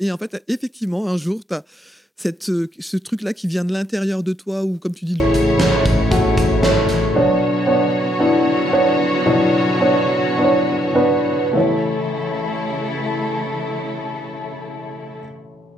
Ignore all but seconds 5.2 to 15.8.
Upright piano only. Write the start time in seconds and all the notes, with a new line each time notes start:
Already playing: A2 E3 A3 E4 F#4 G#4 B4 C#5
5.59 A3 E4 C#5
6.11 A3 E4 F#4
6.63 A3 E4 C#5
7.15 B2 F#3 B3 D4 C#5
7.66 B3 D4 C#5
8.19 B3 D4 E4
8.72 B3 D4 C#5
9.26 B2 F#3 B3 D4 E4
9.80 B3 D4 C#5
10.37 B3 D4 B4
10.44 C#5
10.95 B3 D4 B4
11.53 A1 A3 E4 C#5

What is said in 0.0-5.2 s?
Et en fait effectivement un jour tu as cette, ce truc là qui vient de l'intérieur de toi ou comme tu dis de